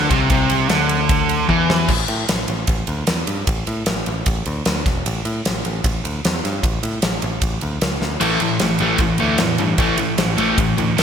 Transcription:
0.00 0.11 D3 loud
0.10 0.29 C2 medium
0.10 0.30 C3 loud
0.10 kick loud
0.10 ride medium
0.30 0.67 C2 loud
0.30 0.70 C3 loud
0.30 kick loud
0.30 ride loud
0.50 ride medium
0.69 1.45 D2 medium
0.69 1.48 D3 loud
0.69 snare loud
0.69 ride loud
0.89 ride medium
1.09 kick loud
1.09 ride loud
1.29 ride medium
1.49 1.86 E2 medium
1.49 1.88 E3 loud
1.49 kick medium
1.70 snare loud
1.88 2.04 A1 loud
1.88 kick loud
1.88 crash loud
2.08 2.24 A2 medium
2.08 ride medium
2.29 2.44 A1 medium
2.29 snare loud
2.29 ride medium
2.48 2.64 A1 medium
2.48 ride medium
2.67 2.83 A1 medium
2.67 kick loud
2.67 ride medium
2.87 3.03 D2 medium
2.87 ride medium
3.07 3.23 E2 medium
3.07 snare loud
3.07 ride medium
3.27 3.43 G2 medium
3.27 ride medium
3.47 3.63 A1 loud
3.47 kick loud
3.47 ride medium
3.67 3.82 A2 medium
3.67 ride medium
3.86 4.02 A1 medium
3.86 snare loud
3.86 ride medium
4.06 4.22 A1 medium
4.06 ride medium
4.26 4.42 A1 loud
4.26 kick loud
4.26 ride medium
4.46 4.62 D2 medium
4.46 ride medium
4.65 4.82 D2 medium
4.65 snare loud
4.65 ride medium
4.86 5.01 E1 medium
4.86 kick loud
4.86 snare soft
4.86 ride medium
5.06 5.21 A1 loud
5.06 ride medium
5.25 5.40 A2 medium
5.25 ride medium
5.45 5.61 A1 medium
5.45 snare loud
5.45 ride medium
5.65 5.80 A1 medium
5.65 ride medium
5.84 5.99 A1 loud
5.84 kick loud
5.84 ride medium
6.04 6.19 D2 medium
6.04 ride medium
6.25 6.40 E2 medium
6.25 snare loud
6.25 ride medium
6.44 6.59 G2 medium
6.44 snare soft
6.44 ride medium
6.63 6.78 A1 loud
6.63 kick loud
6.63 ride medium
6.83 6.98 A2 medium
6.83 ride medium
7.02 7.18 A1 medium
7.02 snare loud
7.02 ride medium
7.22 7.38 A1 medium
7.22 ride medium
7.42 7.57 A1 medium
7.42 kick loud
7.42 ride medium
7.61 7.77 D2 medium
7.61 ride medium
7.81 7.97 C#2 medium
7.81 snare loud
7.81 ride medium
8.01 8.16 D2 medium
8.01 snare medium
8.20 8.36 A1 loud
8.20 8.39 A2 medium
8.20 8.40 E3 medium
8.20 8.40 A3 medium
8.20 crash medium
8.20 ride medium
8.40 8.56 A2 medium
8.40 8.59 A2 medium
8.40 8.59 E3 medium
8.40 ride medium
8.59 8.76 A1 medium
8.59 8.78 A2 medium
8.59 8.78 E3 medium
8.59 snare loud
8.59 ride medium
8.79 8.96 A1 medium
8.79 8.99 A2 medium
8.79 8.99 E3 medium
8.79 8.99 A3 medium
8.79 ride medium
8.98 9.14 A1 loud
8.98 9.18 A2 medium
8.98 9.18 E3 medium
8.98 kick loud
8.98 ride medium
9.18 9.35 D2 medium
9.18 9.38 A2 loud
9.18 9.38 E3 medium
9.18 9.39 A3 loud
9.18 ride medium
9.38 9.55 E2 medium
9.38 9.57 A2 medium
9.38 9.57 E3 medium
9.38 snare loud
9.38 ride medium
9.58 9.74 G2 medium
9.58 9.77 A2 medium
9.58 9.77 E3 medium
9.58 ride medium
9.78 9.94 A1 loud
9.78 9.97 A2 medium
9.78 9.97 E3 medium
9.78 9.98 A3 medium
9.78 kick loud
9.78 ride medium
9.98 10.14 A2 medium
9.98 10.16 A2 medium
9.98 10.16 E3 medium
9.98 ride medium
10.18 10.33 A1 medium
10.18 10.36 A2 medium
10.18 10.36 E3 medium
10.18 snare loud
10.18 ride medium
10.38 10.53 A1 medium
10.38 10.56 A2 medium
10.38 10.56 E3 loud
10.38 10.57 A3 loud
10.38 ride medium
10.57 10.73 A1 loud
10.57 10.75 A2 medium
10.57 10.75 E3 medium
10.57 kick loud
10.57 ride loud
10.77 10.93 D2 medium
10.77 10.95 A2 medium
10.77 10.95 E3 medium
10.77 ride medium
10.98 11.02 F#1 medium
10.98 11.02 A2 medium
10.98 11.02 E3 loud
10.98 11.02 A3 loud
10.98 snare loud
10.98 ride medium

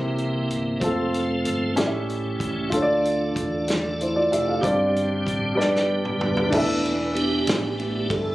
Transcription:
0.00 0.46 C2 medium
0.00 0.78 C3 medium
0.00 0.81 E3 medium
0.00 0.81 A#3 soft
0.00 0.81 A#3 medium
0.00 0.79 C4 medium
0.00 0.79 C4 soft
0.00 0.82 E4 medium
0.00 0.81 G4 medium
0.00 0.82 G4 medium
0.00 0.82 C5 medium
0.18 closed hi-hat soft
0.50 0.79 G1 medium
0.50 closed hi-hat medium
0.80 1.45 F1 medium
0.80 1.75 F3 medium
0.80 2.70 A3 soft
0.80 1.76 C4 medium
0.80 1.75 C4 soft
0.80 1.77 F4 medium
0.80 1.75 A4 medium
0.80 1.78 A4 medium
0.80 kick medium
0.80 closed hi-hat medium
1.14 closed hi-hat soft
1.45 1.75 G1 medium
1.45 closed hi-hat medium
1.76 2.37 A1 medium
1.76 2.69 A2 medium
1.76 2.71 E3 medium
1.76 2.72 C#4 medium
1.76 2.71 C#4 soft
1.76 2.72 E4 medium
1.76 2.71 G4 medium
1.76 2.73 G4 medium
1.76 2.71 A4 medium
1.76 1.85 D5 medium
1.76 snare medium
1.76 closed hi-hat medium
1.86 2.77 E5 medium
2.10 closed hi-hat soft
2.40 2.70 C#2 medium
2.40 kick medium
2.40 closed hi-hat medium
2.70 3.32 D2 medium
2.70 3.64 D3 medium
2.70 4.61 A3 medium
2.70 4.61 D4 soft
2.70 3.96 F4 medium
2.70 4.61 F4 medium
2.70 4.61 A4 medium
2.70 3.97 A4 medium
2.70 kick loud
2.70 closed hi-hat medium
2.77 2.81 C#5 medium
2.82 4.02 D5 medium
3.05 closed hi-hat soft
3.36 4.27 E2 medium
3.36 kick medium
3.36 closed hi-hat medium
3.68 snare medium
3.68 closed hi-hat medium
4.01 4.16 E4 soft
4.01 4.16 C5 medium
4.01 closed hi-hat soft
4.16 4.31 F4 soft
4.16 4.31 D5 medium
4.32 4.61 F1 medium
4.32 4.47 G4 medium
4.32 4.47 E5 medium
4.32 closed hi-hat medium
4.48 4.78 A4 soft
4.48 4.78 F5 soft
4.61 5.22 G1 medium
4.61 5.54 G2 medium
4.61 5.57 D3 medium
4.61 6.50 G3 medium
4.61 5.57 C4 soft
4.61 5.54 G4 medium
4.61 6.51 G4 medium
4.61 5.58 C5 medium
4.61 5.57 D5 medium
4.61 kick loud
4.61 closed hi-hat medium
4.96 closed hi-hat soft
5.26 5.55 A1 medium
5.26 kick medium
5.26 closed hi-hat medium
5.55 6.22 G1 medium
5.55 6.49 G2 medium
5.55 6.52 D3 medium
5.55 6.51 B3 soft
5.55 6.52 G4 medium
5.55 6.53 B4 medium
5.55 6.54 D5 medium
5.60 snare soft
5.76 snare soft
6.05 mid tom medium
6.20 6.51 F1 medium
6.20 6.51 D4 medium
6.20 7.12 B4 medium
6.20 mid tom medium
6.37 floor tom medium
6.50 7.44 E1 medium
6.50 7.44 E3 medium
6.50 6.94 A3 soft
6.50 6.95 B3 soft
6.50 8.35 D4 medium
6.50 6.95 D4 medium
6.50 8.35 E4 medium
6.50 8.35 A4 medium
6.50 kick loud
6.50 crash loud
6.55 8.35 B4 medium
6.55 8.35 E5 medium
6.85 ride soft
7.15 7.77 B3 medium
7.15 7.79 D4 medium
7.15 8.14 G4 loud
7.15 ride medium
7.47 8.07 A1 loud
7.47 snare loud
7.47 ride medium
7.78 8.07 A3 soft
7.78 8.08 B3 soft
7.78 8.08 D4 medium
7.78 ride soft
8.10 8.35 G1 medium
8.10 8.35 A4 medium
8.10 kick medium
8.10 ride medium

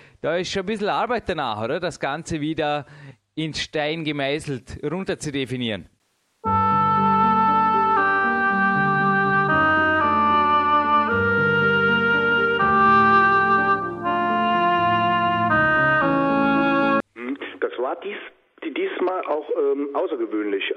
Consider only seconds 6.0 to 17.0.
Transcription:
6.45 9.46 G2 soft
6.45 7.98 A4 soft
6.71 7.12 D3 soft
6.97 7.37 G3 soft
7.22 7.62 A#3 soft
7.47 7.88 D4 soft
7.74 8.14 G4 soft
7.97 8.38 D4 soft
7.97 9.48 G4 soft
8.23 8.64 A#3 soft
8.50 8.90 G3 soft
8.75 9.15 D3 soft
9.00 9.40 G3 soft
9.25 9.50 D3 soft
9.49 11.08 F#2 soft
9.49 10.02 D#4 soft
9.77 10.20 F#3 soft
10.01 10.47 A3 soft
10.01 11.10 D4 soft
10.30 10.74 F#3 soft
10.57 11.00 D4 soft
10.84 11.11 A3 soft
11.09 12.58 G2 soft
11.09 12.59 A#4 medium
11.38 11.78 D3 soft
11.62 12.02 G3 soft
11.88 12.28 A#3 soft
12.13 12.52 D4 soft
12.37 12.61 G4 soft
12.59 15.46 D2 soft
12.59 13.74 G4 medium
12.85 13.24 A2 soft
13.09 13.47 F3 soft
13.34 13.71 A3 soft
13.57 13.95 D4 soft
13.82 14.20 F4 soft
14.03 14.43 D4 soft
14.03 15.46 F4 soft
14.29 14.67 A3 soft
14.54 14.92 F3 soft
14.77 15.16 A2 soft
15.01 15.40 F3 soft
15.26 15.51 A2 soft
15.50 17.00 C#2 soft
15.50 16.03 D#4 medium
15.76 16.18 C#3 soft
16.01 16.45 E3 soft
16.01 17.00 C#4 medium
16.29 16.72 A3 soft
16.56 16.98 E4 soft
16.82 17.00 A3 soft

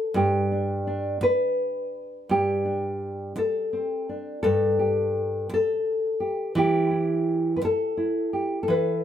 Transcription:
0.00 0.12 F#4 soft
0.00 0.51 A4 medium
0.00 0.16 B4 loud
0.14 1.20 G2 medium
0.14 1.22 G4 medium
0.52 0.86 D4 soft
0.87 2.64 D4 soft
1.21 2.30 B4 loud
1.21 muted nylon-string guitar stroke medium
2.29 3.35 G2 medium
2.29 4.09 G4 medium
2.65 3.38 D4 soft
3.36 4.09 A4 medium
3.36 muted nylon-string guitar stroke medium
3.73 4.45 C4 soft
4.09 4.42 D4 soft
4.43 5.49 G2 medium
4.43 5.50 A4 loud
4.79 6.20 G4 soft
5.49 muted nylon-string guitar stroke medium
5.54 6.58 A4 loud
6.20 6.58 G4 soft
6.55 7.62 E3 medium
6.55 7.56 G4 medium
6.91 7.96 E4 soft
7.56 7.63 B4 medium
7.61 8.33 A4 medium
7.61 muted nylon-string guitar stroke medium
7.97 8.65 E4 soft
8.33 8.62 G4 soft
8.63 9.05 A4 medium
8.68 9.05 E3 medium
8.68 9.05 B4 medium

